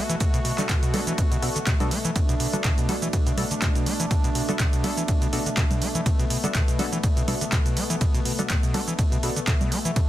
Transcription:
Already playing: B2 A3 F#4
0.09 E3, closed hi-hat, shaker
0.20 B2, kick, closed hi-hat, ride, shaker
0.34 B2, closed hi-hat, shaker
0.45 B2, open hi-hat
0.58 D3 B3 D4 F#4 A4, clap, closed hi-hat, low conga, shaker
0.69 B2, kick, clap, closed hi-hat, ride, shaker
0.83 B2, closed hi-hat, shaker
0.94 A3 B3 D4 F#4 A4, open hi-hat, low conga
1.07 E3, closed hi-hat, shaker
1.18 B2, kick, closed hi-hat, ride, shaker
1.31 B2, closed hi-hat, shaker
1.42 B2 B3 D4 F#4 A4, open hi-hat
1.56 D3, closed hi-hat, shaker
1.67 B2, kick, clap, closed hi-hat, ride, shaker
1.80 B2 B3 D4 F#4 A4, closed hi-hat, low conga, shaker
1.91 A3, open hi-hat
2.05 E3, closed hi-hat, shaker
2.16 B2 D4, kick, closed hi-hat, ride, shaker
2.29 B2, closed hi-hat, shaker
2.40 B2, open hi-hat
2.53 D3 B3 D4 F#4 A4, closed hi-hat, low conga, shaker
2.64 B2, kick, clap, closed hi-hat, ride, shaker
2.78 B2, closed hi-hat, shaker
2.89 A3 B3 D4 F#4 A4, open hi-hat, low conga
3.02 E3, closed hi-hat, shaker
3.13 B2, kick, closed hi-hat, ride, shaker
3.27 B2, closed hi-hat, shaker
3.38 B2 B3 D4 F#4 A4, open hi-hat, low conga
3.51 D3, closed hi-hat, shaker
3.62 B2, kick, clap, closed hi-hat, ride, shaker
3.75 B2, closed hi-hat, shaker
3.86 A3, open hi-hat
4.00 E3, shaker
4.11 B2, kick, closed hi-hat, ride, shaker
4.24 B2, closed hi-hat, shaker
4.35 B2, open hi-hat
4.49 D3 B3 D4 F#4 A4, closed hi-hat, low conga, shaker
4.60 B2, kick, clap, closed hi-hat, ride, shaker
4.73 B2, closed hi-hat, shaker
4.84 A3 B3 D4 F#4 A4, open hi-hat, low conga
4.97 E3, closed hi-hat, shaker
5.08 B2, kick, closed hi-hat, ride, shaker
5.22 B2, closed hi-hat, shaker
5.33 B2 B3 D4 F#4 A4, open hi-hat
5.46 D3, closed hi-hat, shaker
5.57 B2, kick, clap, closed hi-hat, ride, shaker
5.71 B2, closed hi-hat, low conga, shaker
5.82 A3, open hi-hat
5.95 E3, closed hi-hat, shaker
6.06 B2 B3, kick, closed hi-hat, ride, shaker
6.19 B2, closed hi-hat, shaker
6.30 B2, open hi-hat
6.44 D3 B3 D4 F#4 A4, closed hi-hat, low conga, shaker
6.55 B2, kick, clap, closed hi-hat, ride, shaker
6.68 B2, closed hi-hat, shaker
6.79 A3 B3 D4 F#4 A4, open hi-hat, low conga
6.92 E3, closed hi-hat, shaker
7.03 B2, kick, closed hi-hat, ride, shaker
7.17 B2, closed hi-hat, shaker
7.28 B2 B3 D4 F#4 A4, open hi-hat, low conga
7.41 D3, closed hi-hat, shaker
7.52 B2, kick, clap, closed hi-hat, ride, shaker
7.66 B2, closed hi-hat, shaker
7.77 A3, open hi-hat
7.90 E3, closed hi-hat, shaker
8.01 B2, kick, closed hi-hat, ride, shaker
8.14 B2, closed hi-hat, shaker
8.25 B2, open hi-hat
8.39 D3 B3 D4 F#4 A4, low conga, shaker
8.50 B2, kick, clap, closed hi-hat, ride, shaker
8.63 B2, closed hi-hat, shaker
8.74 A3 B3 D4 F#4 A4, open hi-hat, low conga
8.88 E3, closed hi-hat, shaker
8.99 B2, kick, closed hi-hat, ride, shaker
9.12 B2, closed hi-hat, shaker
9.23 B2 B3 D4 F#4 A4, open hi-hat
9.36 D3, closed hi-hat, shaker
9.47 B2, kick, clap, closed hi-hat, ride, shaker
9.61 B2, closed hi-hat, low conga, shaker
9.72 A3, open hi-hat
9.85 E3, closed hi-hat, shaker
9.96 B2 D4, kick, closed hi-hat, ride, shaker

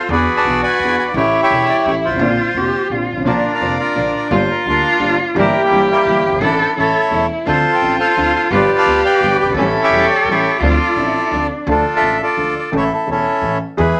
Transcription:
Already playing: F4
0.09 E2 E3 B3 D4 F#4 G#4 B4 D5
0.37 D5 A5
0.45 B1 B2 E3 B3 D4 G#4
0.63 B4 D5 G#5
0.79 E2 E3 B3 D4
0.84 G#4
0.99 G#5
1.08 D5
1.14 A1 A2 E3 A3 C#4 E4 G4 C#5
1.43 G4 C#5 E5
1.50 E1 E2 E3 A3 C#4 G4
1.69 D5
1.86 A1 A2 E3 A3 C#4 G4 C#5
2.05 G1 F4 C5
2.09 G1 G#1
2.14 G#1 A1
2.19 A#1 A#2 D3 A#3 C4 F4
2.54 F1 F2 D3 A#3 C4 F4 G4
2.90 A#1 A#2 D3 A#3 C4 F4
3.13 G1 G#1
3.18 G#1 A1
3.22 A1 A#1 A#2 D3 F3 A#3 D4 F4
3.27 A#1 D4 F4 A#4
3.54 A#4 D5 F5
3.60 F1 F2 D3 F3 A#3 D4 F4
3.80 F4 A#4 D5
3.95 A#1 A#2 D3 F3 A#3 D4 F4
4.17 D5
4.30 G1 G2 D3 G3 A#3 F4
4.35 C5
4.50 A#4
4.65 D2 D3 G3 A#3 D4 F4
4.69 A#4
4.99 G1 G2 D3 G3 A#3 F4
5.34 G1 G2 E3 G3 A#3 E4 G4
5.39 G4 A#4
5.64 G3 A#3 E4
5.71 G1 G2 E3 G3 A#3 E4 G4
5.91 A#3 E4 G4
6.05 G1 G2 E3 G3 A#3 E4
6.26 F#1 G4
6.31 G1
6.36 G#1
6.40 A1 A2 E3 A3 D4 E4 A4
6.61 C5
6.76 A1 A2 E3 A3 C#4 E4 A4
6.80 C#5
7.11 E1 E2 E3 A3 C#4 E4 A4
7.45 D2 D3 F3 C4 D4 F4 A4 C5
7.73 C5 G5
7.81 A1 A2 F3 C4 D4 F4 A4
7.99 A4 C5 F5
8.15 D2 D3 F3 C4 D4 F4 A4
8.36 F5
8.50 G1 G2 F3 G3 B3 D4 F4 G4 B4 D5
8.78 D5 F5 A5
8.85 D2 D3 F3 G3 B3 D4 F4 G4
9.05 B4 D5 G5
9.21 G1 G2 F3 G3 B3 D4 F4 G4
9.40 F#1 G5
9.45 F#1 G1
9.49 G1 G#1
9.54 G#1 A1 G3 A3 C#4 E4 A4
9.58 A1 A2 E3 A3 C#4 G4
9.83 G4 C#5 E5
9.89 E1 G3 A3 C#4
9.93 E1 E2 E3 A3 G4
10.10 D5
10.24 A1 G3 A3 C#4
10.29 A1 A2 E3 A3 C#4 E4 G4 C#5
10.56 E5
10.60 D2 D3 F3 C4 D4 F4 A4
10.65 A4 D5
10.96 A1 A2 F3 C4 D4 E4 A4
11.31 D2 D3 F3 C4 D4
11.35 A4
11.67 D2 D3 F3 A3 D4 F4 A4
11.71 A4
11.96 A4 E5
12.01 A1 A2 F3 A3 D4 A4
12.22 F4 A4 D5
12.37 D2 D3 F3 A3 D4 A4
12.59 D5
12.72 A1 A2 E3 A3 C#4 A4
12.77 E4 A4 C#5
12.94 A4
13.06 E1 E2 E3 A3 C#4 A4
13.11 C#4 E4 A4
13.42 A1 A2 E3 A3 C#4 A4
13.77 E2 E3 G#3 B3 E4 G#4 B4

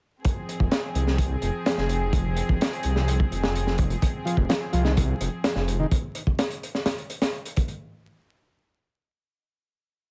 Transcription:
0.24 F3 C4 G#4, kick, closed hi-hat
0.49 closed hi-hat
0.60 F1, kick
0.71 snare, closed hi-hat
0.95 C2, closed hi-hat
1.07 snare
1.18 kick, closed hi-hat
1.42 F1, closed hi-hat
1.66 snare, closed hi-hat
1.78 F1, snare
1.89 closed hi-hat
2.13 kick, closed hi-hat
2.37 closed hi-hat
2.49 F1, kick
2.61 snare, closed hi-hat
2.73 closed hi-hat
2.83 C2, closed hi-hat
2.96 snare
3.08 closed hi-hat
3.20 kick
3.32 F1, closed hi-hat
3.44 snare
3.56 closed hi-hat
3.67 snare
3.78 kick, closed hi-hat
3.90 closed hi-hat
4.02 kick, closed hi-hat
4.25 F3, closed hi-hat
4.37 F1, kick
4.49 F3, snare, closed hi-hat
4.73 C2 F3, closed hi-hat
4.85 D#3, snare
4.97 kick, closed hi-hat
5.21 F1, closed hi-hat
5.44 snare, closed hi-hat
5.56 F1, snare
5.68 closed hi-hat
5.79 D#3
5.91 kick, closed hi-hat
6.15 closed hi-hat
6.27 kick
6.39 snare, closed hi-hat
6.51 closed hi-hat
6.63 closed hi-hat
6.75 snare
6.86 snare, closed hi-hat
6.98 closed hi-hat
7.10 closed hi-hat
7.22 snare, closed hi-hat
7.33 closed hi-hat
7.45 closed hi-hat
7.57 kick, closed hi-hat
7.68 closed hi-hat

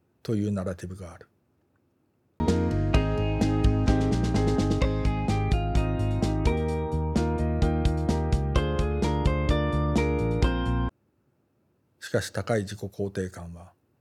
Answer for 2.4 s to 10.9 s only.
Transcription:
Already playing: D#3 A#3 D#4 F4 G#4 A#4
2.47 F2 F3 A#3 D#4 F4 A#4, snare, ride
2.70 G1 A#3 D#4 A#4, ride
2.93 G#1 G#2 D#3 G#3 C4 D#4 G#4, kick, ride
3.17 G#1 G#3 C4 D#4 G#4, ride
3.40 G#1 G#3 C4 D#4 G#4, snare, ride
3.63 G#1 G#3 C4 D#4 G#4, kick, ride
3.87 G#1 G#2 D#3 G#3 C4 D#4 G4 G#4, kick, snare
4.00 snare
4.11 A#1 G#3 C4 D#4 G#4, snare
4.23 snare
4.34 G#1 G#3 C4 D#4 G#4, snare
4.47 snare
4.58 G1 G#3 C4 D#4 G#4, snare
4.70 snare
4.81 G#1 G#2 C4 D#4 G#4 C5, kick, crash
5.05 G#1 G#4, kick, closed hi-hat
5.28 G#1 C4 D#4 G4 G#4, snare, closed hi-hat
5.51 G#1 F4, kick, closed hi-hat
5.74 G#1 C4 D#4 F4, kick, closed hi-hat
5.99 G#1, closed hi-hat
6.11 closed hi-hat
6.21 G#1 C4 D#4 G4, snare, closed hi-hat
6.45 D#2 D#3 A#3 D#4 F#4 A#4, kick, closed hi-hat
6.52 G4
6.57 closed hi-hat
6.68 closed hi-hat
6.92 D#2, closed hi-hat
7.15 D#2 A#3 D#4 F4, snare, closed hi-hat
7.38 D#2 D#5, closed hi-hat
7.62 D#2 A#3 D#4 F4 G5, kick, closed hi-hat
7.85 D#2, kick, closed hi-hat
7.97 closed hi-hat
8.08 D#2 A#3 D#4 G4 A#5, snare, closed hi-hat
8.32 C#2, kick, snare, closed hi-hat
8.55 D2 D3 D4 F4 G#4 C5, kick, closed hi-hat
8.79 D2 G#4, kick, closed hi-hat
9.02 D2 D4 F4 G#4 A#4, snare, closed hi-hat
9.25 D2 C5, kick, closed hi-hat
9.49 D2 D4 F4 A#4 D5, kick, closed hi-hat
9.72 D2, closed hi-hat
9.95 D2 D4 F4 G#4 A#4, snare, closed hi-hat
10.19 A1, closed hi-hat
10.31 closed hi-hat
10.42 A#1 A#2 C4 F4 A#4 C5, kick, closed hi-hat
10.66 A#1, closed hi-hat

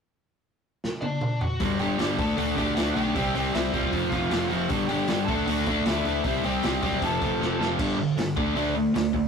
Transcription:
0.84 snare
1.01 D4 D5, high tom
1.21 mid tom
1.41 F#4 F#5, floor tom
1.60 G1 G2 D3 G3, kick, open hi-hat
1.79 G1 G2 D3 G3 G4 G5, open hi-hat
1.98 G1 G2 D3 G3, snare, open hi-hat
2.18 D2 D3 A3 D4 A4 A5, kick, open hi-hat
2.37 D2 D3 A3 D4 F#4 F#5, open hi-hat
2.56 D2 D3 A3 D4 G4 G5, kick, open hi-hat
2.75 D2 D3 A3 D4 F#4 F#5, snare, open hi-hat
2.94 B1 D3 A3 D4 G4 G5, open hi-hat
3.15 C2 C3 G3 C4, kick, open hi-hat
3.34 C2 C3 G3 C4, open hi-hat
3.40 G4 G5
3.53 C2 C3 G3 C4 E4 E5, snare, open hi-hat
3.70 C2 C3 G3 C4 F4 E5, kick, open hi-hat
3.81 F5, kick
3.92 F1 F2 C3 F3, kick, open hi-hat
4.09 F1 F2 C3 F3 F4 F5, kick, open hi-hat
4.31 F1 F2 C3 F3, snare, open hi-hat
4.49 F1 F2 C3 F3 F#4 F#5, open hi-hat
4.69 G1 G2 D3 G3, kick, open hi-hat
4.88 G1 G2 D3 G3 G4 G5, open hi-hat
5.08 G1 G2 D3 G3, snare, open hi-hat
5.25 D2 D3 A3 D4 A4 A5, kick, open hi-hat
5.47 D2 D3 A3 D4 F#4 F#5, open hi-hat
5.66 D2 D3 A3 D4, kick, open hi-hat
5.86 D2 D3 A3 D4 E4 E5, snare, open hi-hat
6.05 D2 D3 A3 D4, open hi-hat
6.24 C2 C3 G3 C4 E4 E5, kick, open hi-hat
6.44 C2 C3 G3 C4 G4 G5, open hi-hat
6.63 C2 C3 G3 C4, snare, open hi-hat
6.82 F#2 C3 G3 C4 G4 G5, kick, open hi-hat
6.92 kick
7.01 F1 F2 C3 F3 A4 A5, kick, open hi-hat
7.20 F1 F2 C3 F3, kick, open hi-hat
7.40 F1 F2 C3 F3, snare
7.59 F1 F2 C3 F3, snare
7.79 G1 G2 D3 G3, kick, crash
7.99 G2 D3
8.17 G1 G2 D3, snare, open hi-hat
8.36 D2 D3 A3 D4, kick
8.55 D2 D3 A3 D4, open hi-hat
8.75 D3 A3
8.94 D2 D3 A3, snare, open hi-hat
9.13 D2 D3 A3, kick

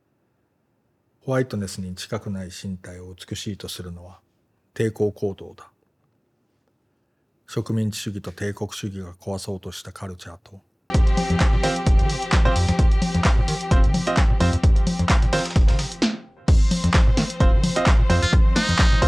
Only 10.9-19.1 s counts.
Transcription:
Already playing: F3 C4 G4
10.94 F2, kick, closed hi-hat
11.07 closed hi-hat
11.17 closed hi-hat, open hi-hat, low conga
11.30 F2, closed hi-hat, low conga
11.40 F3, kick, snare, clap, closed hi-hat
11.53 A#2, snare
11.63 D#3 C4 F4 C5, snare, closed hi-hat, open hi-hat
11.76 closed hi-hat
11.87 F1, kick, closed hi-hat
11.99 F3, closed hi-hat
12.09 C3, closed hi-hat, open hi-hat
12.22 closed hi-hat
12.32 F3, kick, snare, clap, closed hi-hat
12.45 A#2 C4 F4 C5, snare
12.56 F2, snare, closed hi-hat, open hi-hat
12.68 F2, snare, closed hi-hat, low conga
12.79 F2, kick, closed hi-hat
12.92 closed hi-hat
13.02 closed hi-hat, open hi-hat, low conga
13.15 F2, snare, closed hi-hat, low conga
13.24 F3, kick, snare, clap, closed hi-hat, open hi-hat
13.38 A#2
13.48 D#3, closed hi-hat, open hi-hat
13.61 closed hi-hat
13.71 F1 C4 F4 C5, kick, closed hi-hat
13.84 F3, closed hi-hat
13.94 C3, closed hi-hat, open hi-hat, low conga
14.07 C4 F4 D#5, closed hi-hat
14.17 F3, kick, snare, clap, closed hi-hat
14.30 A#2
14.40 F2 C4 F4 C5, closed hi-hat, open hi-hat, low conga
14.53 F2, closed hi-hat
14.63 F2, kick, closed hi-hat
14.76 closed hi-hat
14.87 closed hi-hat, open hi-hat, low conga
14.99 F2, closed hi-hat, low conga
15.09 F3, kick, snare, clap, closed hi-hat
15.22 A#2, snare, closed hi-hat
15.33 D#3 C4 F4 C5, snare, open hi-hat
15.39 snare, open hi-hat
15.45 snare, closed hi-hat, open hi-hat
15.51 snare, open hi-hat
15.56 F1, kick, snare, closed hi-hat, open hi-hat
15.68 F3, snare, closed hi-hat, open hi-hat
15.79 C3, snare, open hi-hat
15.92 closed hi-hat
16.02 snare
16.48 F2 F3 C4 C5, kick, closed hi-hat, crash
16.71 closed hi-hat, open hi-hat, low conga
16.84 F2, snare, closed hi-hat, low conga
16.94 F3, kick, snare, clap, closed hi-hat, open hi-hat
17.07 A#2
17.17 D#3, snare, closed hi-hat, open hi-hat
17.30 closed hi-hat
17.40 F1 C4 F4 C5, kick, closed hi-hat
17.53 F3
17.64 C3, closed hi-hat, open hi-hat, low conga
17.76 C4 F4 D#5, closed hi-hat
17.86 F3, kick, snare, clap, closed hi-hat
17.99 A#2
18.10 F2 C4 F4 C5, closed hi-hat, open hi-hat, low conga
18.22 F2 F4, closed hi-hat
18.33 F2, kick, closed hi-hat
18.56 D#4, snare, closed hi-hat, open hi-hat, low conga
18.69 F2, closed hi-hat, low conga
18.79 F3, kick, snare, clap, closed hi-hat
18.92 A#2, snare
19.02 D#3 C4 F4 C5, kick, closed hi-hat, open hi-hat

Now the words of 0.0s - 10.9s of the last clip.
ホワイトネスに近くない身体を美しいとするのは抵抗行動だ。植民地主義と帝国主義が壊そうとしたカルチャーと